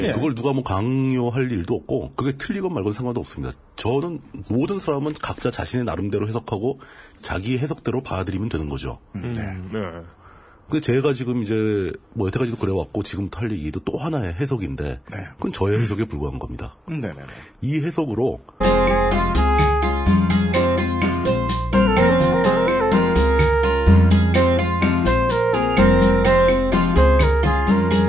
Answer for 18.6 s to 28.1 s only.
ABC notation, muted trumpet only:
X:1
M:4/4
L:1/16
Q:1/4=126
K:Fm
V:1 name="Muted trumpet"
A2 A2 F2 A6 z4 | z8 z2 c =A B D F B | A B c =A B12 | z6 c2 B2 A2 B4 |
c2 z4 c2 B2 A2 B4 |]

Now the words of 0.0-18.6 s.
예, 그걸 누가 뭐 강요할 일도 없고 그게 틀리건 말건 상관도 없습니다. 저는 모든 사람은 각자 자신의 나름대로 해석하고 자기 해석대로 받아들이면 되는 거죠. 음, 네. 근 데 제가 지금 이제 뭐 여태까지도 그래왔고 지금부터 할 얘기도 또 하나의 해석인데 그건 저의 해석에 불과한 겁니다. 음, 네네네. 이 해석으로